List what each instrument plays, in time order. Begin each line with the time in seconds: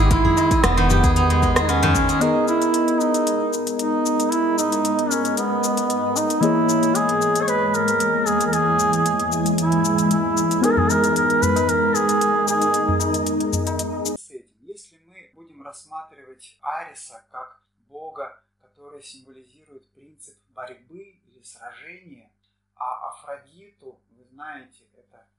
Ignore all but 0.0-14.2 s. Already playing: fm bass G#1, guzheng D#3 B3 D#4
0.00 guzheng G#4
0.05 duduk G4
0.11 guzheng G#3, duduk E4, kick, closed hi-hat, shaker
0.24 guzheng G#4, tabla ge
0.37 guzheng G#3, tabla na, shaker
0.51 guzheng G#4, kick, closed hi-hat, shaker
0.64 fm bass E1, guzheng B3, duduk B3, cross-stick, closed hi-hat, shaker
0.77 guzheng D#3, closed hi-hat, tabla tin
0.90 guzheng G4, tabla ge, shaker
1.03 fm bass E2, guzheng G#4, kick, closed hi-hat, tabla na, tabla tin, shaker
1.16 guzheng D#4, closed hi-hat, shaker
1.30 guzheng G#3, closed hi-hat, tabla na
1.43 guzheng G#3, kick, tabla tin, shaker
1.56 guzheng G#4, cross-stick, closed hi-hat, shaker
1.62 duduk D#4
1.69 guzheng B3, duduk C#4, closed hi-hat, shaker
1.83 guzheng D#3, closed hi-hat, tabla tin, tabla ge
1.95 guzheng G#3, kick, shaker
2.09 guzheng G#4, closed hi-hat, shaker
2.20 ambient pad G#3 A#4 D#5, synth keys B3 G#4 A#4 D#5, singing bowl B3 D#5, duduk D#4, closed hi-hat, shaker
2.48 duduk E4, shaker
2.62 closed hi-hat, shaker
2.74 closed hi-hat, shaker
2.88 closed hi-hat
3.01 duduk D#4, shaker
3.14 closed hi-hat, shaker
3.27 closed hi-hat, shaker
3.53 shaker
3.67 closed hi-hat, shaker
3.79 duduk D#4, closed hi-hat, shaker
4.06 shaker
4.20 closed hi-hat, shaker
4.32 duduk E4, closed hi-hat, shaker
4.58 duduk D#4, shaker
4.72 closed hi-hat, shaker
4.85 closed hi-hat, shaker
4.99 closed hi-hat
5.11 duduk C#4, shaker
5.25 closed hi-hat, shaker
5.37 duduk B3, closed hi-hat, shaker
5.64 shaker
5.77 closed hi-hat, shaker
5.90 closed hi-hat, shaker
6.16 duduk D#4, shaker
6.30 closed hi-hat, shaker
6.41 synth keys E3 A#3 G#4 C#5 D#5, ambient pad E3 G#5, duduk E4, closed hi-hat, shaker
6.69 shaker
6.83 closed hi-hat, shaker
6.95 duduk G#4, closed hi-hat, shaker
7.09 closed hi-hat
7.22 shaker
7.35 closed hi-hat, shaker
7.42 duduk C#5
7.48 duduk B4, closed hi-hat, shaker
7.68 duduk B4
7.74 duduk A#4, shaker
7.88 closed hi-hat, shaker
8.00 closed hi-hat, shaker
8.27 duduk G#4, shaker
8.41 closed hi-hat, shaker
8.46 duduk A#4
8.53 duduk G#4, closed hi-hat, shaker
8.79 shaker
8.93 closed hi-hat, shaker
9.06 closed hi-hat, shaker
9.20 closed hi-hat
9.32 shaker
9.46 closed hi-hat, shaker
9.58 duduk E4, closed hi-hat, shaker
9.72 closed hi-hat
9.85 shaker
9.98 closed hi-hat, shaker
10.11 duduk E4, closed hi-hat, shaker
10.37 shaker
10.51 closed hi-hat, shaker
10.61 synth keys B3 D#4 G#4 A#4, ambient pad D#4 A#4, duduk G#4, closed hi-hat, shaker
10.71 duduk A#4
10.77 duduk G#4, tabla ge
10.90 duduk A#4, tabla na, shaker
11.04 closed hi-hat, shaker
11.16 duduk A#4, closed hi-hat, shaker
11.30 closed hi-hat, tabla tin
11.42 duduk B4, tabla ge, shaker
11.56 closed hi-hat, tabla na, tabla tin, shaker
11.69 duduk A#4, closed hi-hat, shaker
11.83 tabla tin
11.95 duduk G#4, shaker
12.09 closed hi-hat, shaker
12.21 closed hi-hat, shaker
12.35 tabla tin
12.47 duduk G#4, tabla na, shaker
12.62 closed hi-hat, shaker
12.74 ambient pad G#4, closed hi-hat, shaker
12.88 tabla ge
13.00 tabla na, shaker
13.14 closed hi-hat, shaker
13.27 closed hi-hat, shaker
13.40 closed hi-hat, tabla tin
13.53 tabla ge, shaker
13.67 closed hi-hat, tabla na, tabla tin, shaker
13.79 closed hi-hat, shaker
13.93 tabla na
14.06 tabla tin, shaker